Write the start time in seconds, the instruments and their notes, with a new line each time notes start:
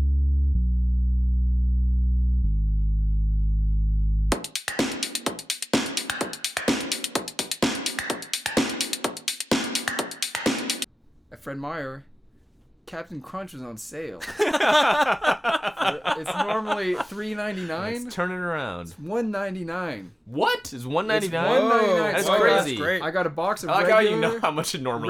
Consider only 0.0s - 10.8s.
Already playing: analog synth bass C#2
0.54 analog synth bass B1
2.43 analog synth bass G#1
4.32 kick, closed hi-hat
4.44 closed hi-hat
4.55 open hi-hat
4.68 finger snap, closed hi-hat
4.79 kick, snare, closed hi-hat
4.92 closed hi-hat
5.03 open hi-hat
5.15 closed hi-hat
5.26 kick, closed hi-hat
5.39 closed hi-hat
5.50 open hi-hat
5.62 closed hi-hat
5.73 kick, snare, closed hi-hat
5.86 closed hi-hat
5.97 open hi-hat
6.10 finger snap, closed hi-hat
6.21 kick, closed hi-hat
6.33 closed hi-hat
6.44 open hi-hat
6.57 finger snap, closed hi-hat
6.68 kick, snare, closed hi-hat
6.81 closed hi-hat
6.92 open hi-hat
7.04 closed hi-hat
7.15 kick, closed hi-hat
7.28 closed hi-hat
7.39 kick, open hi-hat
7.51 closed hi-hat
7.62 kick, snare, closed hi-hat
7.75 closed hi-hat
7.86 open hi-hat
7.99 finger snap, closed hi-hat
8.10 kick, closed hi-hat
8.22 closed hi-hat
8.33 open hi-hat
8.46 finger snap, closed hi-hat
8.57 kick, snare, closed hi-hat
8.69 closed hi-hat
8.81 open hi-hat
8.93 closed hi-hat
9.04 kick, closed hi-hat
9.17 closed hi-hat
9.28 open hi-hat
9.40 closed hi-hat
9.51 kick, snare, closed hi-hat
9.64 closed hi-hat
9.75 open hi-hat
9.88 finger snap, closed hi-hat
9.99 kick, closed hi-hat
10.11 closed hi-hat
10.22 open hi-hat
10.35 finger snap, closed hi-hat
10.46 kick, snare, closed hi-hat
10.59 closed hi-hat
10.70 open hi-hat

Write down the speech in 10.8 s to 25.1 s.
at Fred Meyer, Captain Crunch was on sale. it's normally three ninety nine. Let's turn it around One ninety nine. what is one ninety It's nine $1.99. that's Oh, crazy that's great. I got a box of I like regular, how you know how much it normally